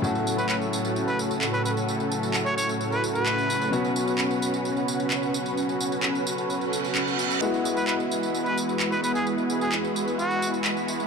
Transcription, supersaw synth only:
\new Staff \with { instrumentName = "Supersaw synth" } { \time 4/4 \key e \major \tempo 4 = 130 <a, cis' fis' a'>1~ | <a, cis' fis' a'>1 | <cis' fis' b'>1~ | <cis' fis' b'>1 |
<gis b e' fis' b'>1~ | <gis b e' fis' b'>1 | }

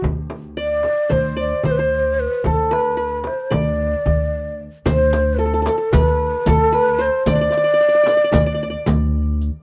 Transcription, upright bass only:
\new Staff \with { instrumentName = "Upright bass" } { \clef bass \time 9/8 \tempo 4. = 75 d,2 d,4 d,4. | d,2 d,4 d,4. | d,2 d,4 d,4. | d,8 r4. d,4 d,4. | }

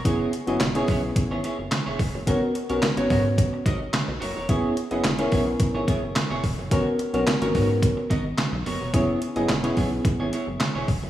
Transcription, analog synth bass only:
\new Staff \with { instrumentName = "Analog synth bass" } { \clef bass \time 4/4 \key gis \minor \tempo 4 = 108 fis,,8 r16 fis,,16 e,,8 b,,8 r16 gis,,16 r16 fis,,16 r16 e,,16 e,,16 fis,,16 | gis,,16 r8 b,,16 r16 gis,,16 gis,8. r16 gis,,8 r16 b,,16 fis,,16 e,,16 | fis,,8 r16 fis,,16 e,,8 b,,8 r16 gis,,16 r16 fis,,16 r16 e,,16 e,,16 fis,,16 | gis,,16 r8 b,,16 r16 gis,,16 gis,8. r16 gis,,8 r16 b,,16 fis,,16 e,,16 |
fis,,8 r16 fis,,16 e,,8 b,,8 r16 gis,,16 r16 fis,,16 r16 e,,16 e,,16 fis,,16 | }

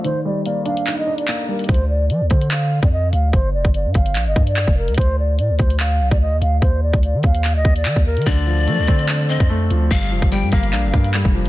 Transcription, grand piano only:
\new Staff \with { instrumentName = "Grand piano" } { \time 4/4 \key d \phrygian \tempo 4 = 146 ees8 g8 bes8 d'8 ees'8 d'8 bes8 g8 | r1 | r1 | r1 |
r1 | d8 f8 a8 c'8 d'8 c'8 a8 f8 | g,8 f8 g8 bes8 d'8 bes8 g8 f8 | }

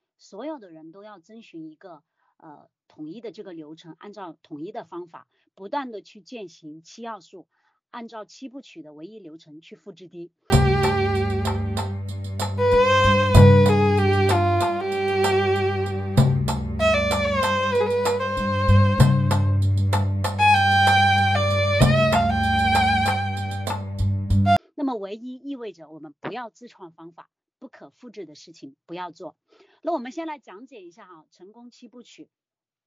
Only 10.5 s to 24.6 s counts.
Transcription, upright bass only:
\new Staff \with { instrumentName = "Upright bass" } { \clef bass \time 9/8 \tempo 4. = 64 d,2 r4. g,8 g,8 | g,2 r2 r8 | d,2 r4. g,8 g,8 | g,2 r2 r8 |
d,2 r4. g,8 g,8 | }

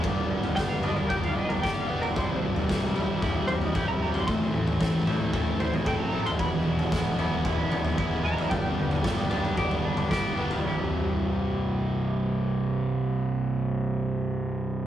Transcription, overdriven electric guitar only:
\new Staff \with { instrumentName = "Overdriven electric guitar" } { \time 4/4 \key c \major \tempo 4 = 113 <g, d g b d' g'>4 <g b d' g'>8 <g b d' g'>8 <g, d g b d' g'>4 <g b d' g'>8 <g b d' g'>8 | <c, g, c g e'>4 <g, c g e'>8 <c g e'>8 <c, g, c g e'>4 <g, c g e'>8 <c g e'>8 | <a, e a c' e' a'>4 <a c' e' a'>8 <a c' e' a'>8 <a, e a c' e' a'>4 <a c' e' a'>8 <a c' e' a'>8 | <e, b, e gis b e'>4 <e gis b e'>8 <e gis b e'>8 <e, b, e gis b e'>4 <e gis b e'>8 <e gis b e'>8 |
<g, d g b d' g'>4 <g b d' g'>8 <g b d' g'>8 <g, d g b d' g'>4 <g b d' g'>8 <g b d' g'>8 | <c, g, c>1~ | <c, g, c>1 | }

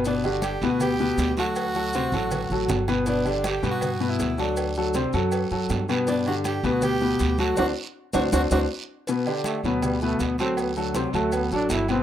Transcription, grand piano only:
\new Staff \with { instrumentName = "Grand piano" } { \time 4/4 \key g \major \tempo 4 = 160 <b, b b'>8 <d d' g'>4 <b, b b'>4 <b, b b'>4 <fis fis' a'>8~ | <fis fis' a'>8 <fis fis' a'>8 <c c' c''>8 <fis fis' a'>4 <fis fis' a'>4 <b, b b'>8 | <b, b b'>8 <d d' g'>4 <b, b b'>4 <b, b b'>4 <fis fis' a'>8~ | <fis fis' a'>8 <fis fis' a'>8 <c c' c''>8 <fis fis' a'>4 <fis fis' a'>4 <b, b b'>8 |
<b, b b'>8 <d d' g'>4 <b, b b'>4 <b, b b'>4 <fis fis' a'>8 | <c' d' fis'>8 r4 <c' d' fis'>8 <c' d' fis'>8 <c' d' fis'>8 r4 | <b, b b'>8 <d d' g'>4 <b, b b'>4 <b, b b'>4 <fis fis' a'>8~ | <fis fis' a'>8 <fis fis' a'>8 <c c' c''>8 <fis fis' a'>4 <fis fis' a'>4 <b, b b'>8 | }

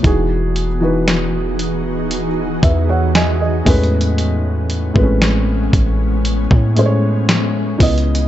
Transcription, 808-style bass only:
\new Staff \with { instrumentName = "808-style bass" } { \clef bass \time 4/4 \key a \lydian \tempo 4 = 58 e,,4.~ e,,16 dis,,8. e,4 e,8~ | e,8. a,,8. a,,8. a,4~ a,16 cis,8 | }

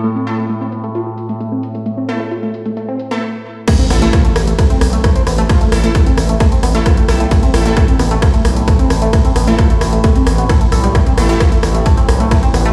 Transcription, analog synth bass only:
\new Staff \with { instrumentName = "Analog synth bass" } { \clef bass \time 4/4 \key a \minor \tempo 4 = 132 r1 | r1 | r8 a,,8 r8 a,,8 r8 b,,8 r8 a,,8 | r8 a,,8 r8 a,,8 r8 a,,8 r8 b,,8 |
r8 a,,8 r8 a,,8 r8 b,,8 r8 a,,8 | r8 a,,8 r8 a,,8 r8 a,,8 r8 b,,8 | r8 a,,8 r8 a,,8 r8 b,,8 r8 a,,8 | }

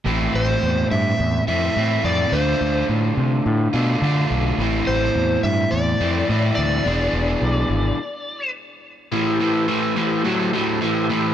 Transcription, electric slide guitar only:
\new Staff \with { instrumentName = "Electric slide guitar" } { \time 4/4 \key a \minor \tempo 4 = 106 r8 c''4 e''4 e''4 d''8 | c''4 r2. | r8 c''4 e''8 d''4. d''8~ | d''2. r4 |
r1 | }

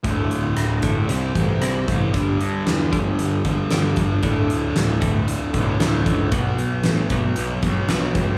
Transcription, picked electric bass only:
\new Staff \with { instrumentName = "Picked electric bass" } { \clef bass \time 4/4 \key d \major \tempo 4 = 115 d,,8 d,,8 d,,8 d,,8 c,8 a,,8 c,8 a,,8 | g,,8 g,8 e,8 g,,8 g,,8 g,,8 g,,8 g,,8 | d,,8 d,,8 d,,8 d,,8 d,,8 b,,8 d,,8 cis,8 | b,,8 b,,8 a,,8 b,,8 b,,8 b,,8 b,,8 cis,8 | }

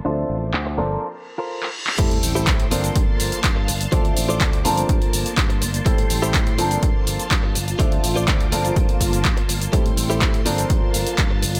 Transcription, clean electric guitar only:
\new Staff \with { instrumentName = "Clean electric guitar" } { \time 4/4 \key g \dorian \tempo 4 = 124 <d' f' c''>8 r4 <f' a' bes' c''>8 r8. <f' a' bes' c''>8. r8 | <e' g' a' c''>16 r8 <e' g' a' c''>8. <f' a' bes' c''>4. r4 | <f' a' c'' d''>16 r8 <f' a' c'' d''>8. <f' a' bes' c''>4. r4 | <e' g' a' c''>16 r8 <e' g' a' c''>8. <f' a' bes' c''>4. r4 |
<f' a' c'' d''>16 r8 <f' a' c'' d''>8. <f' a' bes' c''>4. r4 | <e' g' a' c''>16 r8 <e' g' a' c''>8. <f' a' bes' c''>4. r4 | }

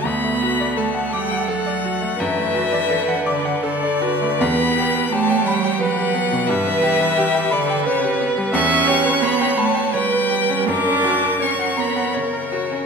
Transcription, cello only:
\new Staff \with { instrumentName = "Cello" } { \clef bass \time 3/4 \key d \major \tempo 4 = 85 b4 a8 g8 fis4 | e4. d8 d4 | b4 a8 g8 fis4 | e4. d8 cis8 r8 |
\key fis \phrygian cis'4 b8 a8 g4 | d'4 cis'8 b8 cis4 | }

